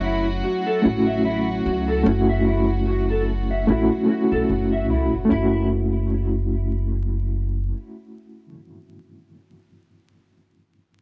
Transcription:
Already playing: F#1 F#3 A3 C#4 E4 F#4
0.04 E4
0.44 F#4
0.67 A4
0.82 A1 A3 C#4 E4
0.87 F#4
1.07 E5
1.25 E4
1.66 C#2 F#4
1.88 A4
2.03 F#1 A3 C#4
2.09 E4 F#4
2.29 E5
2.46 E4
2.87 F#4
3.10 A4
3.51 E5
3.67 A1 A3 C#4 E4
3.72 F#4
4.06 A3 C#4 F#4
4.11 E4 F#4
4.32 B1 A4
4.50 F#1
4.72 E5
4.90 C#2 E4
5.13 F#1
5.25 A3
5.29 F#1 C#4 E4
5.38 F#4

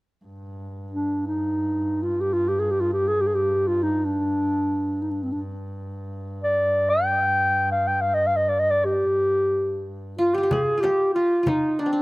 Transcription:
0.25 G2
0.91 D4
1.27 D#4
2.03 F4
2.21 G4
2.33 F4
2.48 G4
2.59 G#4
2.71 G4
2.81 F4
2.93 G4
3.08 G#4
3.21 G4
3.27 G#4
3.35 G4
3.68 F4
3.83 D#4
4.05 D4
5.02 D#4
5.11 D4
5.23 C4
5.32 D4
5.38 G2
6.43 D5
6.89 G5
7.71 F5
7.87 G5
8.01 F5
8.14 D#5
8.27 F5
8.36 D#5
8.49 D5
8.59 D#5
8.71 D5
8.85 G4
10.18 F4
10.34 F4 G4
10.43 G4
10.51 G#4, frame drum, darbuka dum
10.78 F4 G4
10.83 G4, darbuka tek, frame drum
10.98 darbuka ka
11.14 F4, darbuka ka
11.43 F4, darbuka dum, frame drum
11.48 D#4
11.79 D4
11.86 C4
11.93 D4

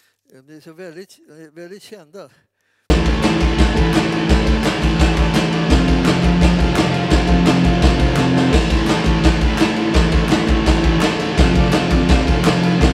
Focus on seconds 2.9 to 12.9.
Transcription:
Already playing: A2
2.90 E3 A3
3.03 A3 E4 A4 C5, kick, ride
3.08 E3
3.20 A2 E3 E4 A4 C5, snare, clap, ride
3.25 A3
3.40 E3 A3 E4 A4 C5, kick, clap, ride
3.57 E4 A4 C5, kick, snare, ride
3.74 E3 A3 E4 A4 B4, kick, ride
3.93 A2 E3 A3 E4 A4 C5, snare, clap, ride
4.09 E4 A4 C5, ride
4.28 A2 E3 A3 E4 A4 B4, kick, snare, ride
4.41 E4 A4 C5
4.46 E3 A3, kick, ride
4.63 A2 E3 E4 A4 B4, snare, clap, ride
4.67 A3
4.81 E3 A3 E4 A4 C5, kick, clap, ride
4.95 E4 A4 C5
5.00 kick, snare, ride
5.12 A3 E4 A4 D5
5.17 E3, kick, ride
5.33 A2 E3 A3 E4 A4 C5, snare, clap, ride
5.51 E4 A4 D5, ride
5.68 F2 C3 F3 F4 A4 C5, kick, snare, ride
5.83 F3 F4 A4 C5
5.88 C3, kick, ride
6.04 F2 C3 F3 F4 A4 C5, snare, clap, ride
6.21 C3 F3 F4 A4 B4, kick, clap, ride
6.40 F4 A4 C5, kick, snare, ride
6.57 C3 F3 F4 A4 C5, kick, ride
6.74 F2 C3 F4 A4 D5, clap, ride
6.78 F3, snare
6.91 F4 A4 C5, ride
7.08 F2 F4 A4 C5, kick, snare, ride
7.12 C3 F3
7.26 F3 F4 A4 C5, kick, ride
7.30 C3
7.43 F2 F4 A4 C5, snare, clap, ride
7.48 C3 F3
7.64 C3 F3 F4 A4 C5, kick, clap, ride
7.82 F4 A4 C5, kick, snare, ride
7.96 F3 F4 A4 C5, kick, ride
8.01 C3
8.12 F4 A4 C5, clap
8.16 F2 C3 F3, snare
8.33 F4 A4 C5, snare
8.50 A2 E3 E4 A4 C5, kick, crash
8.54 A3, snare
8.69 E3 A3 E4 A4 C5, kick, ride
8.86 A2 E3 A3 E4 C5, snare, clap, ride
8.90 A4
9.05 E3 A3 E4 A4, kick, clap, ride
9.09 B4
9.24 E4, kick, snare, ride
9.28 A4 C5
9.41 E3 A3 E4 A4 B4, kick, ride
9.58 A2 E3 A3 E4 A4 B4, snare, clap, ride
9.76 E4 A4 C5, ride
9.93 A2 E3 A3 E4 A4 C5, kick, snare, ride
10.12 E3 A3 E4 A4 C5, kick, ride
10.29 A2 E3 A3 E4 A4, snare, clap, ride
10.33 B4
10.47 E3 A3 E4 A4 C5 G5, kick, clap, ride
10.65 E4 A4 C5 A5, kick, snare, ride
10.82 A3 E4 A4 B4 G5, kick, ride
10.86 E3
10.98 A2 E4 A4 C5 A5, clap, ride
11.03 E3 A3, snare
11.18 E4 A4 C5 E5, ride
11.36 F2 F4 A4 C5, kick, snare, ride
11.40 C3 F3
11.54 C3 F3 F4 A4, kick, ride
11.59 D5
11.72 F2 C3 F4 A4 C5, snare, clap, ride
11.76 F3
11.91 C3 F3 F4 A4 D5, kick, clap, ride
12.09 F4 A4 D5, kick, snare, ride
12.26 C3 F3 F4 A4 C5, kick, ride
12.44 F2 C3 F3 F4 A4 C5, snare, clap, ride
12.62 F4 A4 B4, ride
12.79 F2 C3 F3 F4 A4 C5, kick, snare, ride

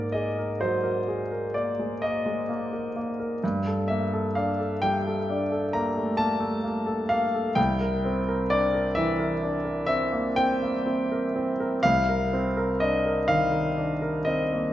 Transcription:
Already playing: G#2 A#3 A#4 D5
0.12 G#4 D#5
0.39 A#4
0.61 F#3 C5
0.83 A#4
1.08 G#4
1.32 A#4
1.54 A#3 D5
1.79 G#3
2.02 A#3 D#5
2.26 G#3
2.49 A#3
2.73 A#4
2.96 A#3
3.20 A#4
3.44 G2
3.67 A4
3.88 A#3 E5
4.13 A4
4.35 D4 F5
4.60 A4
4.82 G3 G5
5.07 A4
5.30 D4
5.52 A4
5.73 A#3 A#5
5.97 A3
6.17 A#3 A5
6.40 A3
6.64 A#3
6.86 A4
7.09 A#3 F5
7.34 A4
7.55 C2 G5
7.80 A#4
8.05 C4
8.28 A#4
8.50 D4 D5
8.74 A#4
8.95 E3 E5
9.20 A#4
9.43 D4
9.65 A#4
9.86 C4 E5
10.13 A#3
10.36 C4 G5
10.62 A#3
10.86 C4
11.12 A#4
11.36 C4
11.60 A#4
11.83 C2 F5
12.09 A#4
12.33 C4
12.57 A#4
12.80 D4 D#5
13.06 A#4
13.28 D#3 F5
13.52 A#4
13.77 D4
14.02 A#4
14.25 C4 D#5
14.53 A#3

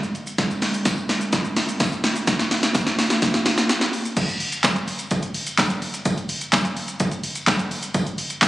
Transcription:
0.03 shaker
0.15 closed hi-hat, shaker
0.27 shaker
0.38 kick, snare, closed hi-hat, tambourine, shaker
0.50 tambourine, shaker
0.62 snare, open hi-hat, tambourine, shaker
0.74 shaker
0.85 kick, snare, closed hi-hat, tambourine, shaker
0.98 shaker
1.09 snare, open hi-hat, tambourine, shaker
1.21 shaker
1.33 kick, snare, closed hi-hat, tambourine, shaker
1.45 shaker
1.56 snare, open hi-hat, tambourine, shaker
1.69 shaker
1.80 kick, snare, closed hi-hat, tambourine, shaker
1.92 shaker
2.04 snare, open hi-hat, tambourine, shaker
2.16 shaker
2.27 kick, snare, closed hi-hat, tambourine, shaker
2.39 snare, tambourine, shaker
2.51 snare, open hi-hat, tambourine, shaker
2.63 snare, shaker
2.75 kick, snare, closed hi-hat, tambourine, shaker
2.87 snare, shaker
2.99 snare, open hi-hat, tambourine, shaker
3.10 snare, tambourine, shaker
3.22 kick, snare, closed hi-hat, tambourine, shaker
3.34 snare, tambourine, shaker
3.46 snare, open hi-hat, tambourine, shaker
3.58 snare, shaker
3.69 snare, closed hi-hat, tambourine, shaker
3.81 snare, shaker
3.93 open hi-hat, tambourine, shaker
4.05 shaker
4.17 kick, closed hi-hat, crash, tambourine, shaker
4.29 closed hi-hat, tambourine, shaker
4.40 open hi-hat, tambourine, shaker
4.52 closed hi-hat, shaker
4.64 kick, snare, clap, closed hi-hat, tambourine, shaker
4.76 closed hi-hat, shaker
4.88 open hi-hat, tambourine, shaker
4.99 closed hi-hat, tambourine, shaker
5.11 kick, closed hi-hat, tambourine, shaker
5.23 closed hi-hat, shaker
5.34 open hi-hat, tambourine, shaker
5.47 closed hi-hat, tambourine, shaker
5.58 kick, snare, clap, closed hi-hat, tambourine, shaker
5.70 closed hi-hat, shaker
5.82 open hi-hat, tambourine, shaker
5.94 closed hi-hat, shaker
6.05 kick, closed hi-hat, tambourine, shaker
6.18 closed hi-hat, shaker
6.29 open hi-hat, tambourine, shaker
6.41 closed hi-hat, shaker
6.53 kick, snare, clap, closed hi-hat, tambourine, shaker
6.65 closed hi-hat, shaker
6.77 open hi-hat, tambourine, shaker
6.88 closed hi-hat, shaker
7.00 kick, closed hi-hat, tambourine, shaker
7.11 closed hi-hat, shaker
7.24 open hi-hat, tambourine, shaker
7.35 closed hi-hat, tambourine, shaker
7.47 kick, snare, clap, closed hi-hat, tambourine, shaker
7.59 closed hi-hat, shaker
7.71 open hi-hat, tambourine, shaker
7.83 closed hi-hat, shaker
7.94 kick, closed hi-hat, tambourine, shaker
8.07 closed hi-hat, shaker
8.18 open hi-hat, tambourine, shaker
8.30 closed hi-hat, shaker
8.42 kick, snare, clap, closed hi-hat, tambourine, shaker

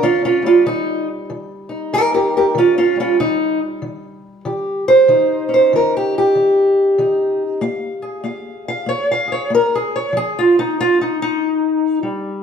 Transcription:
0.03 D#3 C#4 F4
0.25 C#4 F4
0.42 G3 C#4
0.47 F4
0.66 D#3 D#4
1.30 D#3
1.69 D#4
1.93 D#3 G4 A#4
2.14 G4 A#4
2.37 G4 A#4
2.55 D#3 C#4 F4
2.78 C#4 F4
2.96 G3
3.00 C#4 F4
3.20 D#3 D#4
3.82 D#3
4.45 D#3 G4
4.88 C5
5.08 D#3 D#4
5.49 C#4
5.54 C5
5.73 D#3 A#4
5.97 G4
6.18 G4
6.35 D#3
6.98 D#3 D#4
7.61 A#3 F5
8.02 G#4
8.24 A#3 F5
8.68 F5
8.86 A#3 C#5
9.11 F5
9.28 G#4
9.32 C#5
9.50 A#3
9.55 A#4
9.75 G#4
9.96 C#5
10.13 F3
10.17 G#4
10.39 F4
10.59 D#4
10.80 F4
11.01 D#4
11.22 D#4
12.03 G3

